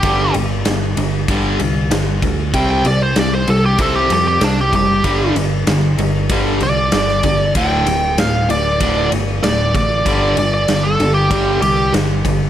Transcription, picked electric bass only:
X:1
M:4/4
L:1/8
Q:1/4=96
K:Gmix
V:1 name="Picked electric bass" clef=bass
G,,, G,,, G,,, G,,, G,,, C,, G,,, D,, | C,, C,, C,, C,, C,, F,, C,, ^F,,, | G,,, G,,, G,,, G,,, G,,, C,, G,,, G,,, | D,,, D,,, D,,, D,,, D,,, G,,, D,,, A,,, |
G,,, G,,, G,,, G,,, G,,, C,, G,,, G,,, |]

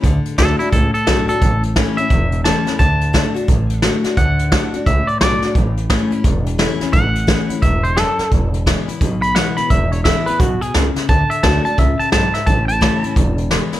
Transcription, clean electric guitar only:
X:1
M:4/4
L:1/8
Q:"Swing" 1/4=174
K:A
V:1 name="Clean electric guitar"
z2 A E A A2 A- | A z2 e3 a2 | a6 z2 | f4 e d d2 |
z8 | f4 e =c A2 | z4 z b f b | e c e B F G z2 |
a e a a e a a e | a a3 z4 |]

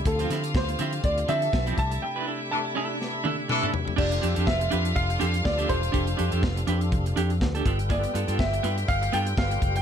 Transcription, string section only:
X:1
M:4/4
L:1/8
Q:"Swing 16ths" 1/4=122
K:Flyd
V:1 name="String section"
[Ff]4- [Ff] [Aa]2 [Ee]- | [Ee]8 | [Ff]8- | [Ff]6 z [Gg]- |
[Gg]8 |]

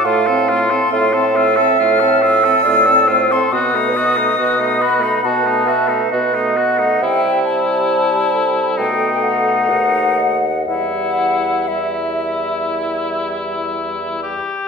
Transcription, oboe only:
X:1
M:4/4
L:1/16
Q:1/4=68
K:Em
V:1 name="Oboe"
=F A F A F A F A F A F A F A F A | F ^D F D F D F D F D F D F D F D | E8 ^D8 | E4 E8- E2 G2 |]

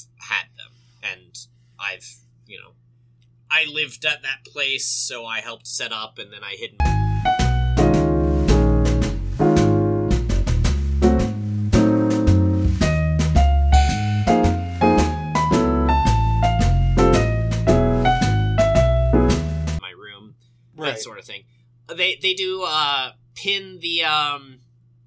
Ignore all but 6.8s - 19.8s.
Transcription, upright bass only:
X:1
M:4/4
L:1/8
Q:"Swing" 1/4=111
K:Abdor
V:1 name="Upright bass" clef=bass
A,,, z C,,2 D,,2 B,,,2 | G,,, z A,,,2 (3B,,, G,,, E,,, D,,2 | A,,2 =A,,2 G,,2 E,,2 | D,,2 A,, z F,,2 E,,2 |
D,,2 =A,,,2 F,,,2 A,,,2 | =E,,,2 ^G,,,2 =B,,,2 ^D,,2 |]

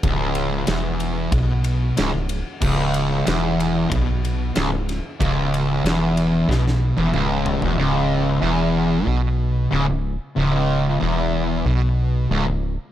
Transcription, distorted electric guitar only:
X:1
M:4/4
L:1/16
Q:1/4=93
K:C#m
V:1 name="Distorted electric guitar" clef=bass
C,,4 E,,4 B,,4 C,, C,,2 z | C,,4 E,,4 B,,4 C,, C,,2 z | C,,4 E,,4 B,,3 E,, C,,3 E,, | C,,4 E,,4 B,,4 C,, C,,2 z |
C,,4 E,,4 B,,4 C,, C,,2 z |]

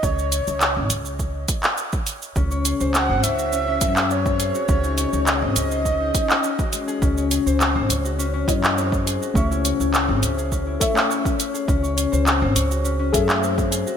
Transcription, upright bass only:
X:1
M:4/4
L:1/16
Q:1/4=103
K:F#dor
V:1 name="Upright bass" clef=bass
C,,3 C,,2 G,,, C,,4 z6 | C,,3 C,,2 G,,, C,,4 F,,4- F,, z | C,,3 C,,2 G,,, C,,4 z6 | C,,3 C,,2 G,,, C,,4 F,,4- F,, z |
C,,3 C,,2 G,,, C,,4 z6 | C,,3 C,,2 G,,, C,,4 F,,4- F,, z |]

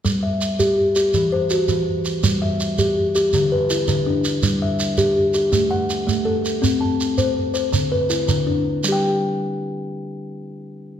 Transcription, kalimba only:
X:1
M:12/8
L:1/8
Q:3/8=109
K:G
V:1 name="Kalimba"
z e3 z G2 c F3 z | z e3 z G2 B E2 D2- | D e3 z G2 f3 A2- | A a3 z c2 B E2 D2- |
D z8 z3 |]
V:2 name="Kalimba" clef=bass
G,2 z G2 z E,2 z E,2 z | G,2 z G2 z D,2 z D,2 z | G,2 z G2 z A,2 z A,2 z | C2 z c2 z D,2 z D,2 z |
[G,Gg]12 |]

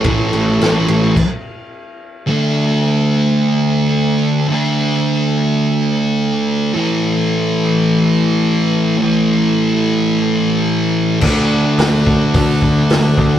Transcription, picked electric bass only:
X:1
M:4/4
L:1/8
Q:1/4=108
K:Dlyd
V:1 name="Picked electric bass" clef=bass
A,,, A,,, A,,, A,,, z4 | z8 | z8 | z8 |
z8 | D,,2 D,,2 D,, D,, D,, D,, |]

